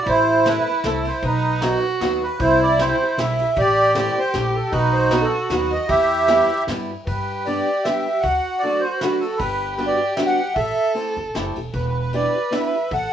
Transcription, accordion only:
0.09 E4 C5
0.48 B4
0.85 A4
1.07 C5
1.25 D#4 B4
2.23 B4
2.40 E4 C5
2.63 D5
2.80 C5
3.19 E5
3.58 G4 D5
3.99 D5
4.18 C5
4.36 G4
4.55 A4
4.71 D#4 B4
4.92 C5
5.11 B4
5.21 A4
5.49 B4
5.72 D#5
5.88 G4 E5
7.06 B4
7.46 D5
7.84 E5
8.20 F#5
8.59 D5
8.80 C5
8.99 B4
9.20 A4
9.37 B4
9.76 B4
9.86 D5
10.16 E5
10.26 F#5
10.55 E5
11.75 B4
11.89 B4
11.99 B4
12.15 D5
12.54 E5
12.94 F#5

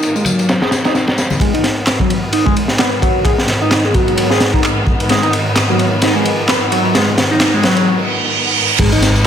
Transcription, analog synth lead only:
Already playing: D#4
0.15 G#3
0.25 F#3
0.62 G#4
0.85 D#4
1.40 G#3
1.54 D#4
2.00 F#3
2.33 D#4
2.46 G#3
2.79 B3
3.02 F#3
3.25 G#3
3.61 D#4
3.85 G#3
3.95 F#3
4.31 G#4
4.54 D#4
5.10 G#3
5.23 D#4
5.70 F#3
6.03 D#4
6.15 G#3
6.49 B3
6.72 F#3
6.95 G#3
7.31 D#4
7.54 G#3
7.64 F#3
8.79 G#3
8.92 D#4

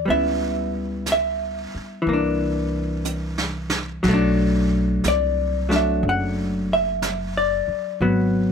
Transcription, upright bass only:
0.08 C#2
1.75 muted upright bass stroke
2.07 C2
4.05 B1
5.05 C2
6.03 F#1
7.68 muted upright bass stroke
8.01 G#1

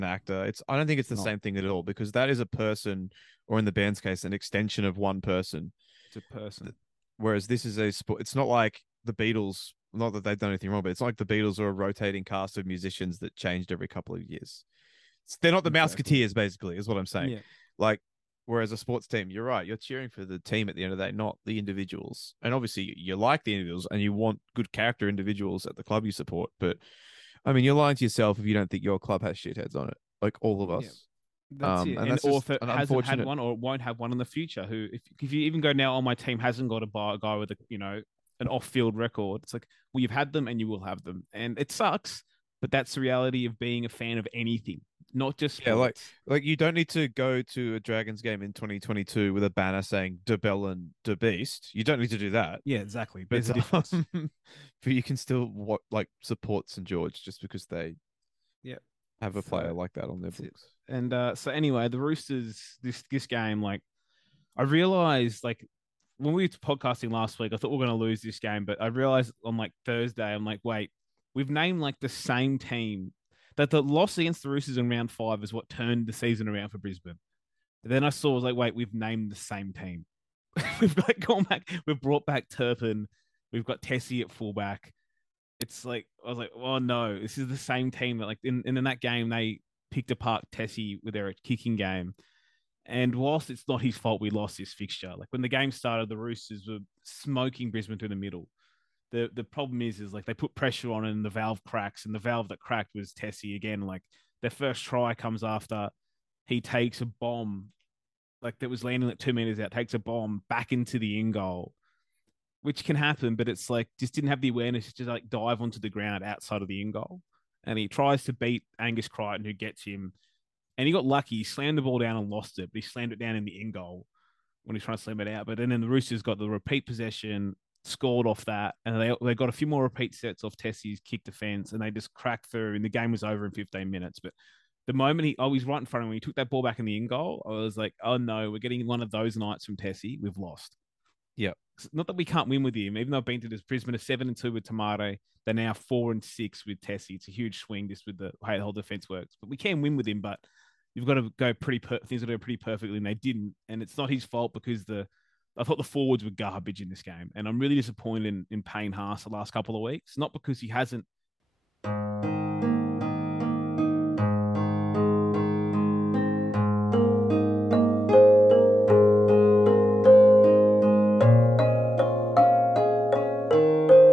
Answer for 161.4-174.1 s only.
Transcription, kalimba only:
166.93 A#4
167.73 D#5
168.13 C5
168.51 A#4
168.90 G#4
169.29 G#4
169.67 A#4
170.05 C5
171.21 C#5
171.59 D#5
171.99 C#5
172.37 F5
172.76 D#5
173.12 C#5
173.51 A#4
173.89 C5

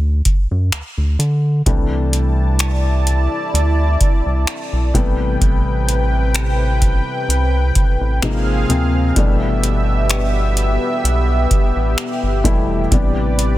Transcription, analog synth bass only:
Already playing: D2
0.51 F#2
0.72 D2
0.98 D2
1.19 D3
1.66 C2
3.54 D2
4.26 C2
4.73 B1
4.94 A1
5.41 A1
7.28 C2
8.01 A1
8.22 G#1
8.70 D2
9.16 G1
11.04 B1
11.76 A1
12.23 G1
12.44 E1
12.91 A1

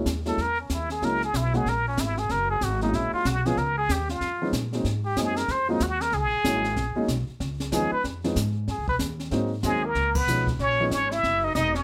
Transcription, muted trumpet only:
0.28 A4
0.42 A#4
0.61 C#4
0.73 E4
0.92 G#4
1.05 A#4
1.25 G#4
1.36 E4
1.57 G#4
1.69 A#4
1.88 C#4
2.00 E4
2.19 G#4
2.31 A#4
2.51 G#4
2.64 F#4
2.83 D#4
2.95 E4
3.14 F4
3.27 F#4
3.46 G#4
3.58 A#4
3.78 G#4
3.92 G4
4.10 F4
5.06 G4
5.18 G#4
5.37 A#4
5.51 C5
5.70 D#4
5.83 F#4
6.02 A#4
6.14 G#4
7.74 G#4
7.93 B4
8.71 G#4
8.89 B4
9.65 G#4
9.86 A#4
10.15 B4
10.60 C#5
10.93 C#5
11.11 E5
11.44 D#5
11.55 D#5
11.75 C#5

